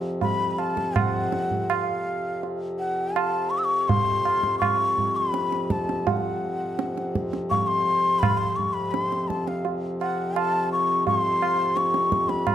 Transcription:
0.00 12.55 F2 medium
0.00 12.55 C3 medium
0.21 0.51 B5 medium
0.21 tabla tin medium
0.21 tabla ge medium
0.51 0.61 B5 medium
0.58 0.98 A5 medium
0.58 tabla na soft
0.77 tabla ke medium
0.96 1.72 F#5 medium
0.96 tabla na medium
0.96 tabla ge medium
1.32 tabla te medium
1.51 tabla ge soft
1.70 2.43 F5 medium
1.70 tabla na medium
2.43 tabla tin medium
2.79 3.17 F#5 medium
3.15 3.52 A5 medium
3.15 tabla na medium
3.50 3.60 C#6 medium
3.58 3.66 E6 medium
3.64 3.90 C#6 medium
3.88 4.58 C6 medium
3.88 tabla tin medium
3.88 tabla ge medium
4.25 tabla na medium
4.43 tabla ke soft
4.59 5.18 C#6 loud
4.59 tabla na medium
4.59 tabla ge medium
4.98 tabla ge soft
5.16 5.73 B5 medium
5.34 tabla te medium
5.52 tabla te medium
5.70 6.10 A5 medium
5.70 tabla ke medium
5.89 tabla te soft
6.07 7.16 F#5 medium
6.07 tabla tin medium
6.07 tabla ge medium
6.79 tabla te medium
6.98 tabla te medium
7.15 tabla ke medium
7.33 tabla te medium
7.50 7.69 C#6 medium
7.50 tabla tin medium
7.50 tabla ge medium
7.67 8.21 C6 medium
8.19 8.39 B5 medium
8.19 tabla na medium
8.19 tabla ge medium
8.38 8.57 C6 medium
8.56 8.75 C#6 medium
8.56 tabla ge soft
8.73 8.91 B5 medium
8.91 9.02 B5 medium
8.91 tabla te medium
9.02 9.30 C6 medium
9.12 tabla te medium
9.28 9.49 A5 medium
9.28 tabla ke medium
9.48 9.65 F5 medium
9.48 tabla te soft
9.65 tabla tin medium
10.01 10.39 F#5 medium
10.01 tabla na soft
10.36 10.72 A5 medium
10.36 tabla na medium
10.72 11.05 C#6 medium
11.07 11.78 C6 medium
11.07 tabla tin medium
11.07 tabla ge medium
11.42 tabla na medium
11.77 12.30 C#6 medium
11.77 tabla te medium
11.94 tabla te medium
12.12 tabla ke medium
12.29 12.55 B5 medium
12.29 tabla te soft
12.47 tabla na medium
12.47 tabla ge medium

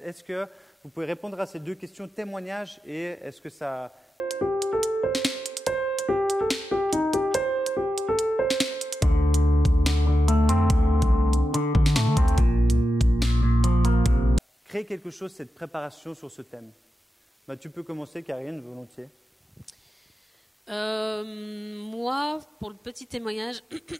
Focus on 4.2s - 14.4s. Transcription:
4.20 4.38 C5 medium
4.31 closed hi-hat medium
4.41 4.71 G4 medium
4.62 closed hi-hat medium
4.73 5.02 A4 medium
4.83 closed hi-hat medium
5.03 5.63 C5 medium
5.15 snare medium
5.25 snare loud
5.25 closed hi-hat medium
5.46 closed hi-hat medium
5.57 closed hi-hat medium
5.66 6.06 C5 loud
5.66 closed hi-hat medium
5.99 closed hi-hat medium
6.08 6.39 G4 medium
6.30 closed hi-hat medium
6.41 6.49 A4 medium
6.50 snare loud
6.50 closed hi-hat medium
6.71 6.89 G4 medium
6.92 7.10 D#4 medium
6.92 closed hi-hat medium
7.13 7.31 G4 medium
7.13 closed hi-hat medium
7.34 7.74 C5 loud
7.34 closed hi-hat medium
7.66 closed hi-hat medium
7.76 8.07 G4 medium
7.98 closed hi-hat medium
8.08 8.37 A4 medium
8.19 closed hi-hat medium
8.39 8.98 C5 medium
8.50 snare medium
8.60 snare loud
8.60 closed hi-hat medium
8.81 closed hi-hat medium
8.92 closed hi-hat medium
9.02 9.63 D2 loud
9.02 9.85 D3 medium
9.02 kick loud
9.02 closed hi-hat medium
9.34 closed hi-hat medium
9.65 10.50 D2 loud
9.65 kick medium
9.65 closed hi-hat medium
9.86 10.06 D3 medium
9.86 snare loud
9.86 closed hi-hat medium
10.07 10.69 D3 medium
10.28 11.33 A3 medium
10.28 closed hi-hat medium
10.49 10.69 F2 loud
10.49 11.54 C4 medium
10.49 closed hi-hat medium
10.70 11.01 D2 loud
10.70 11.53 D3 medium
10.70 kick loud
10.70 closed hi-hat medium
11.02 11.42 C2 loud
11.02 kick loud
11.02 closed hi-hat medium
11.33 closed hi-hat medium
11.54 11.74 D3 medium
11.54 closed hi-hat medium
11.75 12.38 D3 medium
11.75 11.97 D3 loud
11.75 kick medium
11.86 snare medium
11.96 12.08 A2 loud
11.96 12.38 A3 medium
11.96 snare loud
11.96 closed hi-hat medium
12.07 12.16 D3 loud
12.17 12.37 D2 loud
12.17 12.38 C4 medium
12.17 kick loud
12.17 closed hi-hat medium
12.28 closed hi-hat medium
12.38 12.71 A#1 loud
12.38 13.21 A#2 loud
12.38 kick loud
12.38 closed hi-hat medium
12.70 12.79 C2 medium
12.70 closed hi-hat medium
13.01 14.02 A#1 loud
13.01 kick medium
13.01 closed hi-hat medium
13.22 13.42 A#2 medium
13.22 snare loud
13.22 closed hi-hat medium
13.43 14.39 A#2 medium
13.64 14.39 F3 medium
13.64 closed hi-hat medium
13.85 14.39 A#3 medium
13.85 closed hi-hat medium
14.06 14.36 A#1 loud
14.06 14.39 C3 medium
14.06 kick loud
14.06 closed hi-hat medium

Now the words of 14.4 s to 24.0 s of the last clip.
crée quelque chose, cette préparation sur ce thème? Bah, Tu peux commencer, Karine, volontiers. Euh, moi, pour le petit témoignage,